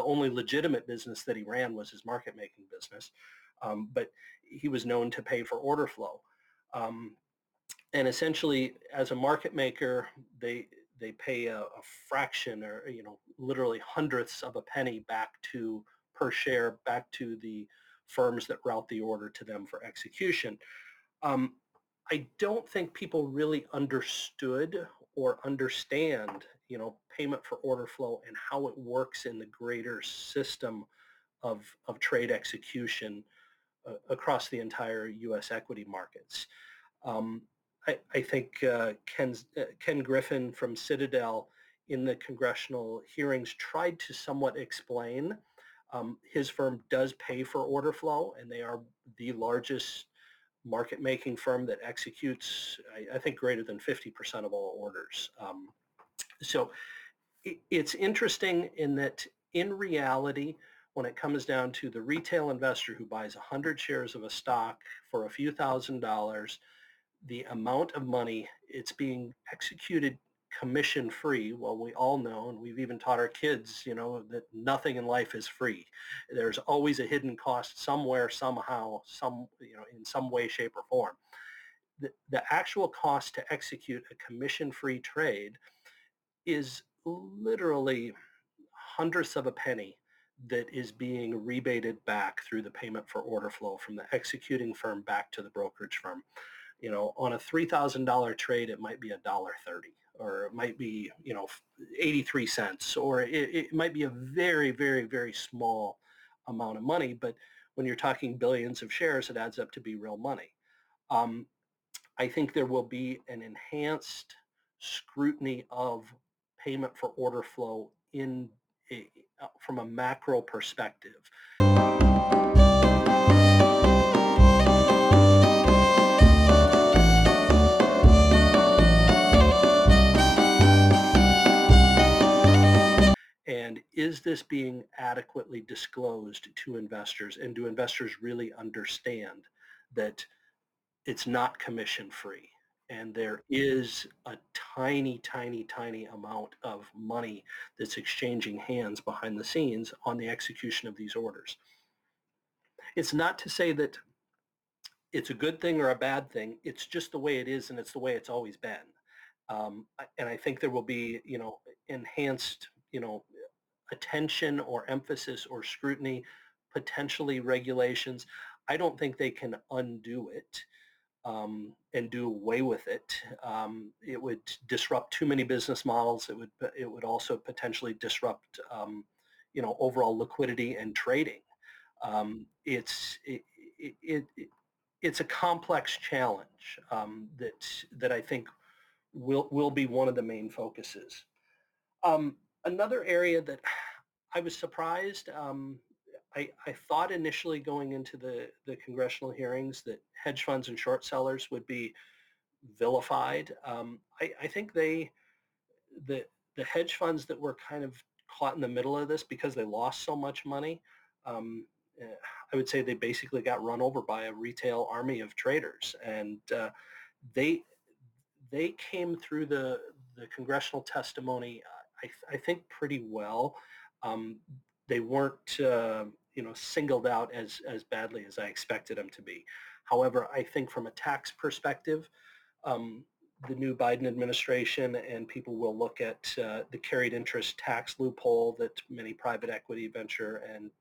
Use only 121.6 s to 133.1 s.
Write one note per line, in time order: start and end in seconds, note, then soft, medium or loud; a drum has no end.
121.60 121.78 G2 loud
121.60 121.74 G3 medium
121.60 122.27 C5 medium
121.60 davul high soft
121.75 122.29 G3 medium
121.75 121.95 C4 medium
121.75 121.95 D#4 medium
121.75 121.95 G4 medium
121.75 davul high soft
121.89 davul high soft
122.00 122.18 C2 medium
122.00 davul high medium
122.00 davul low soft
122.16 davul high soft
122.30 122.60 G3 medium
122.30 122.50 C4 medium
122.30 122.50 D#4 soft
122.30 122.50 G4 medium
122.30 davul high medium
122.44 davul high soft
122.54 122.99 C2 medium
122.54 122.86 D5 medium
122.54 davul low medium
122.82 123.04 G3 soft
122.82 123.01 C4 medium
122.82 123.01 D#4 soft
122.82 123.01 G4 medium
122.82 123.06 C5 medium
122.82 davul high medium
122.95 davul high soft
123.06 123.58 G3 medium
123.06 123.24 C4 medium
123.06 123.25 D#4 medium
123.06 123.25 G4 medium
123.06 123.32 C5 medium
123.06 davul high medium
123.28 123.61 G2 loud
123.28 123.60 D#5 loud
123.28 davul high medium
123.59 124.13 G3 medium
123.59 123.78 C4 medium
123.59 123.78 D#4 medium
123.59 123.79 G4 medium
123.59 123.86 D5 medium
123.59 davul high medium
123.72 davul high soft
123.82 124.01 C2 medium
123.82 124.14 C5 medium
123.82 davul high medium
124.00 davul high soft
124.13 124.65 G3 medium
124.13 124.33 C4 soft
124.13 124.33 D#4 soft
124.13 124.34 G4 medium
124.13 124.37 A#4 medium
124.13 davul high medium
124.27 davul high soft
124.37 124.82 C2 medium
124.37 124.61 C5 medium
124.37 davul low medium
124.60 124.66 D#5 medium
124.65 124.87 G3 medium
124.65 124.84 C4 medium
124.65 124.84 D#4 soft
124.65 124.84 G4 medium
124.65 124.89 D5 medium
124.65 davul high medium
124.88 125.41 G3 medium
124.88 125.07 C4 medium
124.88 125.07 D#4 medium
124.88 125.07 G4 medium
124.88 125.13 C5 medium
124.88 davul high medium
125.11 125.44 G2 loud
125.11 125.44 D5 medium
125.11 davul high medium
125.42 125.94 G3 medium
125.42 125.61 C4 medium
125.42 125.61 D#4 medium
125.42 125.62 G4 medium
125.42 125.64 D#5 medium
125.42 davul high medium
125.55 davul high soft
125.65 125.84 C2 medium
125.65 126.19 C5 loud
125.65 davul high medium
125.82 davul high soft
125.96 126.26 G3 medium
125.96 126.15 C4 soft
125.96 126.16 D#4 soft
125.96 126.16 G4 medium
125.96 davul high medium
126.09 davul high soft
126.18 126.65 D2 loud
126.18 126.48 D#5 medium
126.18 davul low medium
126.47 126.71 F#3 medium
126.47 126.66 A3 medium
126.47 126.67 D4 medium
126.47 126.67 F#4 medium
126.47 126.68 D5 medium
126.47 davul high medium
126.61 davul high soft
126.69 127.25 F#3 medium
126.69 126.94 D5 medium
126.73 126.90 A3 medium
126.73 126.90 D4 soft
126.73 126.91 F#4 medium
126.73 davul high medium
126.92 127.27 A1 loud
126.92 127.27 F#5 loud
126.92 davul high medium
127.25 127.78 F#3 medium
127.25 127.44 A3 medium
127.25 127.44 D4 medium
127.25 127.45 F#4 medium
127.25 127.51 D#5 medium
127.25 davul high medium
127.38 davul high soft
127.49 127.67 D2 medium
127.49 127.81 D5 medium
127.49 davul high medium
127.66 davul high soft
127.79 128.31 F#3 medium
127.79 127.99 A3 soft
127.79 127.98 D4 medium
127.79 127.99 F#4 medium
127.79 128.04 C5 medium
127.79 davul high medium
127.93 davul high soft
128.03 128.47 D2 medium
128.03 128.35 D5 loud
128.03 davul low medium
128.19 davul high soft
128.31 128.55 F#3 medium
128.31 128.50 A3 soft
128.31 128.50 D4 medium
128.31 128.50 F#4 medium
128.31 128.55 D#5 medium
128.31 davul high medium
128.54 129.07 F#3 medium
128.54 128.73 A3 medium
128.54 128.74 D4 medium
128.54 128.74 F#4 medium
128.54 128.81 D5 medium
128.54 davul high medium
128.66 davul high soft
128.78 129.10 A1 loud
128.78 129.09 D#5 medium
128.78 davul high medium
129.08 129.60 F#3 soft
129.08 129.27 A3 medium
129.08 129.27 D4 medium
129.08 129.28 F#4 medium
129.08 129.36 F#5 medium
129.08 davul high medium
129.21 davul high soft
129.32 129.50 D2 medium
129.32 129.42 D5 loud
129.32 davul high medium
129.32 davul low medium
129.40 129.52 C5 medium
129.48 129.88 D5 loud
129.48 davul high soft
129.62 129.91 F#3 medium
129.62 129.81 A3 soft
129.62 129.81 D4 medium
129.62 129.82 F#4 medium
129.62 davul high medium
129.76 davul high soft
129.86 130.30 C2 medium
129.86 130.13 D#5 medium
129.86 davul low medium
130.13 130.35 G3 soft
130.13 130.32 C4 medium
130.13 130.32 D#4 medium
130.13 130.32 G4 medium
130.13 130.37 G5 medium
130.13 davul high medium
130.27 davul high soft
130.36 130.89 G3 medium
130.36 130.55 C4 medium
130.36 130.55 D#4 medium
130.36 130.56 G4 medium
130.36 130.64 F#5 medium
130.36 davul high medium
130.59 130.92 G2 loud
130.59 130.92 G5 loud
130.59 davul high medium
130.90 131.44 G3 medium
130.90 131.09 C4 soft
130.90 131.09 D#4 soft
130.90 131.10 G4 medium
130.90 131.18 G5 medium
130.90 davul high medium
131.04 davul high soft
131.13 131.32 C2 medium
131.13 131.69 F#5 loud
131.13 davul high medium
131.30 davul high soft
131.45 131.95 G3 medium
131.45 131.64 C4 soft
131.45 131.64 D#4 medium
131.45 131.65 G4 medium
131.45 davul high medium
131.58 davul high soft
131.69 132.14 C2 loud
131.69 132.00 F#5 loud
131.69 davul low loud
131.96 132.19 G3 medium
131.96 132.15 C4 soft
131.96 132.15 D#4 medium
131.96 132.16 G4 medium
131.96 132.24 D#5 loud
131.96 davul high medium
132.10 davul high soft
132.20 132.72 G3 medium
132.20 132.39 C4 medium
132.20 132.39 D#4 medium
132.20 132.39 G4 medium
132.20 132.48 D5 medium
132.20 davul high medium
132.44 132.77 G2 loud
132.44 132.56 D#5 medium
132.44 davul high medium
132.54 132.64 F#5 medium
132.63 133.00 D#5 loud
132.73 133.14 G3 medium
132.73 132.93 C4 soft
132.73 132.93 D#4 medium
132.73 132.93 G4 medium
132.73 davul high medium
132.87 davul high soft
132.98 133.14 C2 medium
132.98 133.08 D#5 loud
132.98 davul high medium
133.07 133.14 D5 medium